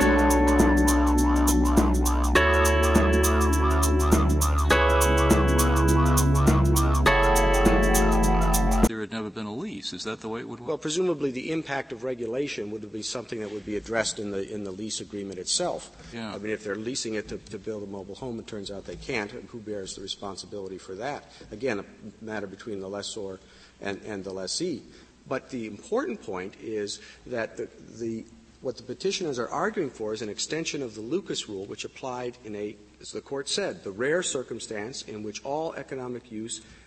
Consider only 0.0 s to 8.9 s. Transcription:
0.00 wobble bass B1, ambient pad A3 B3 D4, clean electric guitar D4 F#4 A4 C#5, crash, cabasa
0.19 cabasa
0.30 cabasa
0.48 cabasa
0.59 snare, cabasa
0.77 cabasa
0.88 cross-stick, cabasa
1.07 cabasa
1.18 cabasa
1.36 cabasa
1.48 cross-stick, cabasa
1.65 cabasa
1.77 snare, cabasa
1.94 cabasa
2.06 cabasa
2.24 cabasa
2.35 wobble bass D2, ambient pad D3 C#4 F#4, clean electric guitar E4 F#4 A4 C#5, cabasa
2.53 cabasa
2.65 cabasa
2.83 cabasa
2.95 snare, cabasa
3.13 cabasa
3.24 cabasa
3.41 cabasa
3.53 cabasa
3.70 cabasa
3.83 cabasa
4.00 cabasa
4.12 snare, cabasa
4.30 cabasa
4.42 cabasa
4.58 cabasa
4.70 wobble bass C#2, ambient pad C#3 B3 E4, clean electric guitar E4 G#4 B4 C#5, cabasa
4.89 cabasa
5.01 cabasa
5.18 cabasa
5.30 snare, cabasa
5.48 cabasa
5.59 cross-stick, cabasa
5.66 cross-stick
5.70 cross-stick
5.76 cross-stick, cabasa
5.79 cross-stick
5.85 cross-stick, cabasa
6.06 cabasa
6.17 cross-stick, cabasa
6.35 cabasa
6.47 snare, cabasa
6.65 cabasa
6.76 cabasa
6.94 cabasa
7.06 wobble bass F#1, ambient pad E3 A3 F#4, clean electric guitar E4 G#4 A4 C#5, cabasa
7.23 cabasa
7.36 cabasa
7.54 cabasa
7.65 snare, cabasa
7.83 cabasa
7.95 cabasa
8.12 cabasa
8.23 cabasa
8.41 cross-stick, cabasa
8.54 cabasa
8.72 cabasa
8.83 snare, cabasa

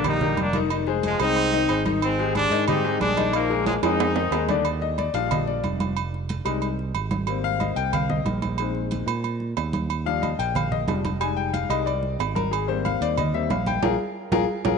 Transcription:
Already playing: fingered electric bass A#1
0.04 grand piano G3 G4 A#4, horn section A#3 D#4, high conga, low conga, low agogo
0.21 grand piano G3 G4 A#4, high conga, low conga
0.37 fingered electric bass F1, horn section A#3, high conga, low agogo
0.41 horn section D4
0.53 grand piano D#3 D#4 D#5, high conga, low agogo
0.70 grand piano D#3 D#4 D#5, high conga, low agogo
0.87 grand piano G#3 G#4 C5, high conga
1.03 horn section F3 G#3, high conga, low agogo
1.20 fingered electric bass C2, grand piano G#3 G#4 C5, horn section C4 D#4, high conga, low agogo
1.36 high conga, low agogo
1.53 grand piano D#3 D#4 D#5, high conga
1.69 fingered electric bass G#1, grand piano G#3 G#4 C5, high conga, low agogo
1.85 grand piano D#3 D#4 D#5, high conga, low agogo
2.02 horn section G#3 C4, high conga, low agogo
2.19 grand piano G#3 G4 G#4, high conga
2.35 horn section G#3 D4, high conga, low agogo
2.50 fingered electric bass G#2, grand piano D#3 D#4 D#5, low agogo
2.67 grand piano G3 G4 G#4, horn section C4 D#4, high conga, low conga, low agogo
2.85 grand piano G#3 G4 G#4, high conga
3.00 fingered electric bass A#1, horn section G#3 D4, high conga, low agogo
3.17 grand piano D#3 D#4 D#5, high conga, low agogo
3.33 grand piano D#3 D#4 D#5, horn section F3 A#3, high conga, low agogo
3.50 grand piano G#3 G#4 A#4, high conga
3.66 horn section F3 G#3, high conga, high timbale, low agogo
3.83 fingered electric bass F2, grand piano G#3 G#4 A#4, horn section C4 D#4, high conga, high timbale, low agogo
4.00 high conga, low timbale, low agogo
4.16 grand piano D#3 D#4 D#5, high conga, low timbale
4.31 fingered electric bass D#2, grand piano G#3 G#4 A#4, high conga, low timbale, low agogo
4.48 grand piano D3 D4 D5, high conga, low timbale, low agogo
4.65 high conga, low agogo
4.81 grand piano D#5, high conga
4.98 grand piano D5, high conga, low agogo
5.14 fingered electric bass A#1, grand piano F3 G3 D4 F5, low agogo
5.31 grand piano D#5, high conga, low conga, low agogo
5.47 grand piano D5, high conga
5.63 fingered electric bass F1, high conga, low agogo
5.80 high conga, low agogo
5.97 high conga, low agogo
6.14 high conga
6.29 high conga, low agogo
6.45 fingered electric bass C2, grand piano G3 G#3 D#4, high conga, low agogo
6.62 high conga, low agogo
6.79 high conga
6.94 fingered electric bass G#1, high conga, low agogo
7.11 high conga, low agogo
7.27 grand piano G3 A#3 C4, high conga, low agogo
7.44 grand piano F5, high conga
7.60 grand piano D#5, high conga, low agogo
7.76 fingered electric bass C2, grand piano G5, low agogo
7.93 grand piano F5, high conga, low conga, low agogo
8.10 grand piano D#5, high conga, low conga
8.25 fingered electric bass A#1, high conga, low agogo
8.42 high conga, low agogo
8.58 grand piano D#3 G#3 C4, high conga, low agogo
8.75 high conga
8.91 high conga, low agogo
9.06 fingered electric bass A#2, high conga, low agogo
9.24 high conga, low agogo
9.40 high conga
9.57 fingered electric bass D#2, high conga, low timbale, low agogo
9.73 high conga, low agogo
9.90 high conga, low agogo
10.06 grand piano F3 G3 D4 F5, high conga
10.22 grand piano D#5, high conga, low agogo
10.39 fingered electric bass A#1, grand piano G5, low agogo
10.55 grand piano F5, high conga, low conga, low agogo
10.72 grand piano D#5, high conga, low conga
10.87 fingered electric bass F1, grand piano F3 G3 D4, high conga, low timbale, low agogo
11.05 high conga, low agogo
11.20 grand piano G3 G#3 D#4 G#5, high conga, low agogo
11.37 grand piano G5, high conga
11.53 grand piano F5, high conga, low agogo
11.69 fingered electric bass C2, grand piano G3 G#3 D#4 D#5, high conga, low agogo
11.86 grand piano D5, high conga, low agogo
12.03 high conga
12.19 fingered electric bass G#1, high conga, low timbale, low agogo
12.35 grand piano A#4, high conga, low agogo
12.51 grand piano G#4, high conga, low agogo
12.68 grand piano G3 A#3 C4 C5, high conga
12.85 grand piano F5, high conga, low agogo
13.01 fingered electric bass D#2, grand piano D5, low agogo
13.18 grand piano D#5, high conga, low conga, low agogo
13.34 grand piano G3 A#3 C4 E5, high conga
13.50 fingered electric bass A#1, grand piano F5, high conga, low timbale, low agogo
13.66 grand piano G5, high conga, low agogo
13.82 fingered electric bass A#1, grand piano F4 G#4 A#4, high conga, high timbale
14.32 fingered electric bass A#1, grand piano F4 G#4 A#4, high conga, high timbale
14.65 fingered electric bass A#1, grand piano F4 G#4 A#4, high conga, high timbale

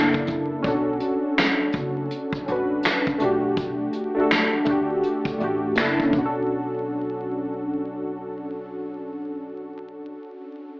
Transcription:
Already playing: upright bass F#1, synth keys A#3 D4 E4 A4
0.13 kick, closed hi-hat
0.27 kick, closed hi-hat
0.62 upright bass B1, synth keys C#4 D4 F#4, kick, closed hi-hat
0.68 synth keys A4
1.00 closed hi-hat
1.38 finger snap, snare, closed hi-hat
1.72 upright bass F#1, kick, closed hi-hat
2.10 closed hi-hat
2.33 kick
2.46 upright bass A1, synth keys C#4 D4 F#4, closed hi-hat
2.52 synth keys B4
2.83 finger snap, snare, closed hi-hat
3.05 kick, closed hi-hat
3.18 upright bass B1, synth keys A3 D4 F#4, closed hi-hat
3.24 synth keys G4
3.56 kick, closed hi-hat
3.93 closed hi-hat
4.15 synth keys A3 D4 F#4
4.20 synth keys A4
4.30 finger snap, snare, closed hi-hat
4.65 upright bass D2, synth keys A3 D4 F#4, kick, closed hi-hat
4.70 synth keys G4
5.03 closed hi-hat
5.25 kick, closed hi-hat
5.38 upright bass A1, synth keys A3 D4 F#4, closed hi-hat
5.44 synth keys G4
5.75 upright bass F#1, synth keys A#3 D4, finger snap, snare, closed hi-hat
5.79 synth keys E4 A4
6.00 synth keys C#4, kick
6.10 upright bass B1, synth keys D4, kick
6.18 synth keys F#4
6.25 synth keys A4

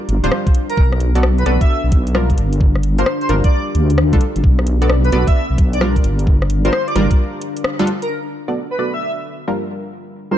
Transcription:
Already playing: synth stab G3 D4 F4 A#4, ambient pad D4 G4 F5 A#5
0.09 wobble bass G1, closed hi-hat
0.24 wobble bass D1, synth stab G3 D4 F4 C5, closed hi-hat
0.32 cross-stick
0.47 kick, closed hi-hat
0.55 closed hi-hat
0.69 digital synth lead A#4, closed hi-hat
0.77 wobble bass B1, kick
0.92 cross-stick
1.00 closed hi-hat
1.15 synth stab B3 F#4 A4 D5, ambient pad A4 B5, closed hi-hat
1.23 cross-stick
1.38 digital synth lead B4, closed hi-hat
1.46 wobble bass B1, synth stab B3 F#4 A4 D5, digital synth lead B4, cross-stick, closed hi-hat
1.61 digital synth lead E5, kick, closed hi-hat
1.69 digital synth lead E5
1.84 wobble bass B1
1.92 kick, closed hi-hat
2.07 closed hi-hat
2.15 synth stab G3 D4 F4 A#4, cross-stick
2.30 kick, closed hi-hat
2.38 wobble bass G1, closed hi-hat
2.53 closed hi-hat
2.61 kick
2.75 ambient pad G4, cross-stick
2.83 closed hi-hat
2.93 ambient pad F5 A#5
2.98 synth stab G3 D4 F4 A#4, digital synth lead C5, closed hi-hat
3.06 cross-stick
3.21 digital synth lead C5, closed hi-hat
3.29 wobble bass G1, synth stab G3 D4 F4 A#4, closed hi-hat
3.44 digital synth lead D5, kick, closed hi-hat
3.52 digital synth lead D5
3.75 wobble bass D2, closed hi-hat
3.90 closed hi-hat
3.98 cross-stick
4.13 wobble bass C2, synth stab G3 D4 F4 A4, kick, closed hi-hat
4.21 closed hi-hat
4.36 wobble bass G1, closed hi-hat
4.44 wobble bass B1, kick
4.59 cross-stick
4.67 closed hi-hat
4.79 synth stab B3 F#4 A4 D5, ambient pad A4, closed hi-hat
4.90 cross-stick
5.04 digital synth lead B4, closed hi-hat
5.12 wobble bass B1, synth stab B3 F#4 A4 D5, digital synth lead B4, closed hi-hat
5.27 digital synth lead E5, kick, closed hi-hat
5.35 digital synth lead E5
5.50 wobble bass B1
5.58 kick, closed hi-hat
5.73 digital synth lead D5, closed hi-hat
5.81 synth stab G3 D4 F4 A#4, cross-stick
5.96 kick, closed hi-hat
6.04 wobble bass G1, closed hi-hat
6.19 ambient pad F5, closed hi-hat
6.27 kick
6.31 ambient pad G4
6.42 cross-stick
6.50 closed hi-hat
6.65 synth stab G3 D4 F4 A#4, digital synth lead C5, closed hi-hat
6.73 digital synth lead C5, cross-stick
6.88 digital synth lead D5, closed hi-hat
6.93 wobble bass G1, synth stab G3 D4 F4 A#4, digital synth lead D5, ambient pad A#5, cross-stick, closed hi-hat
7.11 kick, closed hi-hat
7.42 closed hi-hat
7.57 closed hi-hat
7.64 cross-stick
7.79 synth stab G3 D4 F4 A4, closed hi-hat
7.87 closed hi-hat
8.02 digital synth lead A#4, closed hi-hat
8.33 ambient pad F#5
8.48 synth stab B3 F#4 A4 D5
8.54 ambient pad A4
8.71 digital synth lead B4
8.79 synth stab B3 F#4 A4 D5, digital synth lead B4
8.94 digital synth lead E5
9.02 digital synth lead E5
9.48 synth stab G3 D4 F4 A#4
9.84 ambient pad G4
10.31 synth stab G3 D4 F4 A#4, digital synth lead C5

